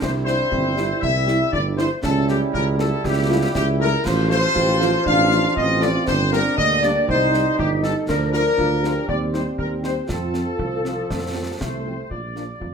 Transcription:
Already playing: euphonium D4
0.00 tuba C2, trombone section G3 E4, trumpet section C5, flute section C5, concert bass drum, snare, crash
0.25 french horn section G3 E4, trumpet section C5, flute section C5, snare
0.51 tuba G1, euphonium C4, concert bass drum
0.76 french horn section G3 E4, euphonium E4, snare
1.01 tuba C2, trumpet section E5, flute section E5, concert bass drum
1.27 french horn section G3 E4, snare
1.52 tuba G1, euphonium D4, flute section D5, trumpet section D5, concert bass drum
1.77 french horn section G3 E4, flute section C5, trumpet section C5, snare
2.02 tuba C#2, trombone section G3 E4, euphonium C#4, flute section A4, trumpet section A4, concert bass drum, snare
2.28 french horn section G3 A3 E4, flute section G4, trumpet section G4, snare
2.53 tuba C#2, flute section A#4, trumpet section A#4, concert bass drum
2.78 french horn section G3 A3 E4, flute section A4, trumpet section A4, snare
3.04 tuba C#2, euphonium E4, flute section G4, trumpet section G4, concert bass drum, snare
3.29 french horn section G3 A3 E4, euphonium F4
3.54 tuba C#2, euphonium E4, flute section G4, trumpet section G4, concert bass drum, snare
3.79 french horn section G3 A3 E4, flute section A#4, trumpet section A#4
4.05 tuba A1, trombone section F3 F4, euphonium F4, flute section C5, trumpet section C5, concert bass drum, snare, crash
4.29 french horn section F3 A3 F4, trumpet section C5, flute section C5, snare
4.55 tuba A1, euphonium G4, concert bass drum
4.80 french horn section F3 A3 F4, euphonium F4, snare
5.05 tuba A1, euphonium D4, flute section F5, trumpet section F5, concert bass drum
5.30 french horn section F3 A3 F4, snare
5.56 tuba A1, euphonium C4, flute section D#5, trumpet section D#5, concert bass drum
5.80 french horn section F3 A3 F4, flute section D5, trumpet section D5, snare
6.05 tuba G1, trombone section G3 D4, flute section C5, trumpet section C5, concert bass drum, snare
6.31 french horn section G3 A#3 D4, flute section A#4, trumpet section A#4, snare
6.56 tuba D2, euphonium A#3, flute section D#5, trumpet section D#5, concert bass drum
6.81 french horn section G3 A#3 D4, flute section D5, trumpet section D5, snare
7.07 tuba C2, euphonium D#4, trombone section D#4, flute section C5, trumpet section C5, concert bass drum
7.32 french horn section G3 D#4, snare
7.58 tuba G1, flute section G4, trumpet section G4, concert bass drum
7.82 french horn section G3 D#4, trumpet section A4, flute section A4, snare
8.07 tuba D2, trombone section F3 D4, euphonium D4, flute section A#4, trumpet section A#4, concert bass drum, snare, crash
8.32 french horn section F3 D4 F4, flute section A#4, trumpet section A#4, snare
8.58 tuba D2, euphonium F4, concert bass drum
8.83 french horn section F3 D4 F4, euphonium G4, snare
9.08 tuba D#2, trombone section G3 C4, trumpet section D5, flute section D5, concert bass drum
9.33 french horn section G3 C4 D#4, trumpet section C5, flute section C5, snare
9.58 tuba D#2, euphonium G4, trumpet section A#4, flute section A#4, concert bass drum
9.83 french horn section G3 C4 D#4, trumpet section C5, flute section C5, snare
10.08 tuba F2, trombone section F3 C4, euphonium F4, trumpet section A4, flute section A4, concert bass drum, snare
10.34 french horn section F3 C4, snare
10.58 tuba C2, trombone section F3, concert bass drum
10.84 french horn section F3 C4, trombone section F3, snare
11.09 tuba F2, concert bass drum, snare
11.35 french horn section F3 C4
11.59 tuba C2, trombone section A3, trumpet section C5, concert bass drum, snare
11.85 french horn section F3 C4
12.10 tuba A#1, euphonium F4, trumpet section D5, concert bass drum
12.35 french horn section F3 A#3 D4, euphonium D4, snare
12.60 tuba F2, euphonium F4, concert bass drum

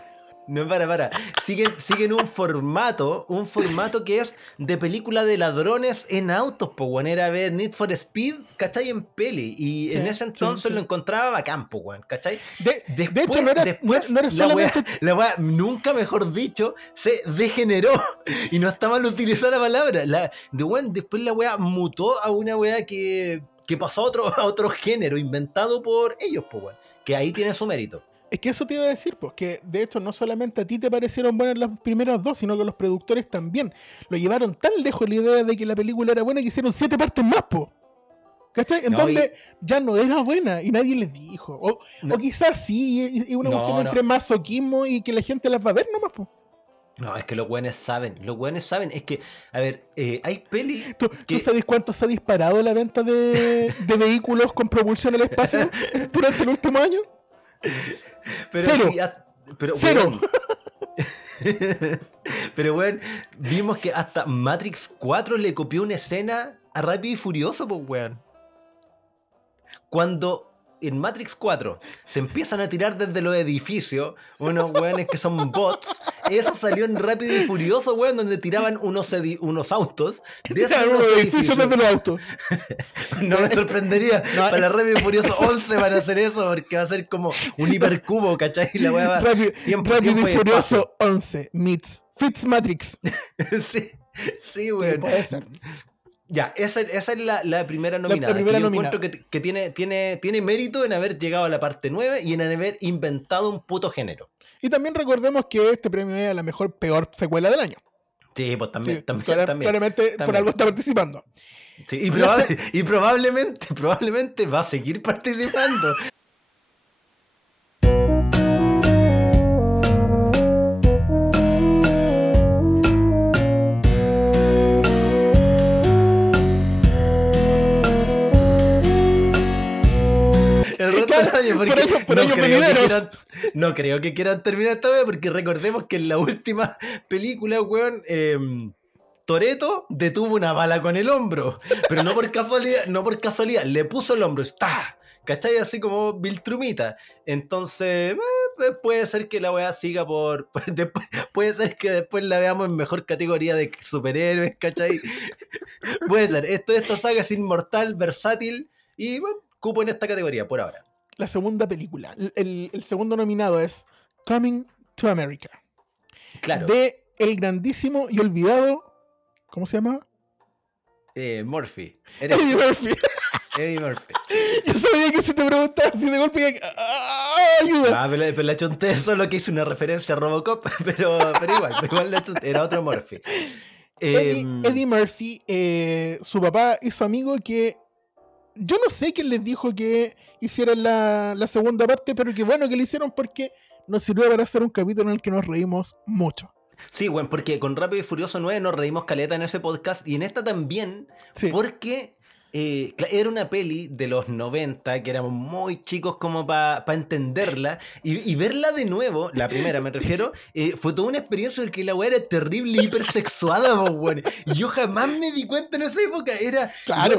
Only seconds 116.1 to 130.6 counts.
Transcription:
117.83 upright bass B1, steel-string acoustic guitar B2, french horn B3, kick
118.08 french horn D#4
118.32 upright bass A#1, steel-string acoustic guitar F#3 B3 D#4 F#4, french horn D#4, cross-stick
118.59 french horn E4
118.82 upright bass G#1, steel-string acoustic guitar F#3 B3 D#4 F#4, french horn D#4, cross-stick
119.09 french horn C#4
119.33 upright bass F#1, steel-string acoustic guitar F#2, kick
119.59 french horn A#3
119.83 steel-string acoustic guitar G#2, cross-stick
120.08 french horn A#3
120.34 steel-string acoustic guitar F#2, french horn C#4, cross-stick
120.83 upright bass E1, steel-string acoustic guitar E2, french horn B3, kick
121.10 french horn D#4
121.33 steel-string acoustic guitar E3 G#3 B3 E4, french horn D#4, cross-stick
121.60 french horn E4
121.82 steel-string acoustic guitar E3 G#3 B3 E4, french horn D#4, cross-stick
122.10 french horn C#4
122.34 upright bass F#1, steel-string acoustic guitar F#2, kick
122.60 french horn E4
122.83 upright bass G#1, steel-string acoustic guitar G#2, cross-stick
123.11 french horn D#4
123.34 upright bass A#1, steel-string acoustic guitar A#2, french horn C#4, cross-stick
123.83 upright bass B1, steel-string acoustic guitar B2, french horn B3, kick, ride
124.33 steel-string acoustic guitar F#3 B3 D#4 F#4, ride
124.84 steel-string acoustic guitar F#3 B3 D#4 F#4, french horn A#3, cross-stick, ride
125.10 french horn B3
125.33 upright bass F#1, steel-string acoustic guitar F#2, french horn C#4, kick, ride
125.58 ride
125.83 upright bass G#1, steel-string acoustic guitar G#2, french horn F#4, ride
126.34 upright bass F#1, steel-string acoustic guitar F#2, cross-stick, ride
126.83 upright bass E1, steel-string acoustic guitar E2, french horn B3, kick, ride
127.33 steel-string acoustic guitar E3 G#3 B3 E4, ride
127.82 steel-string acoustic guitar E3 G#3 B3 E4, french horn A#3, cross-stick, ride
128.06 french horn B3
128.32 upright bass F#1, steel-string acoustic guitar F#2, french horn C#4, kick, ride
128.59 ride
128.82 steel-string acoustic guitar F#3 A#3 C#4 F#4, french horn F#4, ride
129.33 steel-string acoustic guitar F#3 A#3 C#4 F#4, cross-stick, ride
129.83 upright bass B1, steel-string acoustic guitar B2, french horn B3, kick, ride
130.33 steel-string acoustic guitar F#3 B3 D#4 F#4, ride

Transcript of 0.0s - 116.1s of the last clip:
no, para, para. Siguen, siguen un formato, un formato que es de película de ladrones en autos, po, weón. Era ver Need for Speed, ¿cachai? En peli. Y en ese entonces lo encontraba bacán, po, weón, ¿cachai? De, hecho, no era, después no, la, weá, nunca mejor dicho, se degeneró. Y no está mal utilizar la palabra. La, de, weón, después la weá mutó a una weá que, que pasó a otro, a otro género, inventado por ellos, po, weón. Que ahí tiene su mérito. Es que eso te iba a decir, pues que de hecho no solamente a ti te parecieron buenas las primeras dos, sino que los productores también lo llevaron tan lejos la idea de que la película era buena que hicieron siete partes más, po. ¿Cachai? En donde ya no era buena y nadie les dijo. O, quizás sí, y, una cuestión entre masoquismo y que la gente las va a ver nomás, po. No, es que los buenos saben, los buenos saben, es que, a ver, eh, hay peli... ¿Tú, sabes cuánto se ha disparado la venta de, de vehículos con propulsión al espacio durante el último año? Pero pero, Cero. pero bueno, vimos que hasta Matrix 4 le copió una escena a Rápido y Furioso, pues weón. Cuando en Matrix 4 se empiezan a tirar desde los edificios unos weones que son bots. Eso salió en Rápido y Furioso, weón, donde tiraban unos, unos autos. De unos edificios desde los autos. no me sorprendería. para Rápido y Furioso 11 van a hacer eso, porque va a ser como un hipercubo, ¿cachai? La va Rápido, tiempo, Rápido y Furioso 11 meets Fitz Matrix. sí, sí, weón. puede ser. Ya, esa, esa es la, la, primera nominada. La, primera que yo encuentro que, que, tiene, tiene, tiene mérito en haber llegado a la parte 9 y en haber inventado un puto género. Y también recordemos que este premio es la mejor, peor secuela del año. Sí, pues también, también, también, Claramente por algo está participando. Sí, y, y, probablemente, probablemente va a seguir participando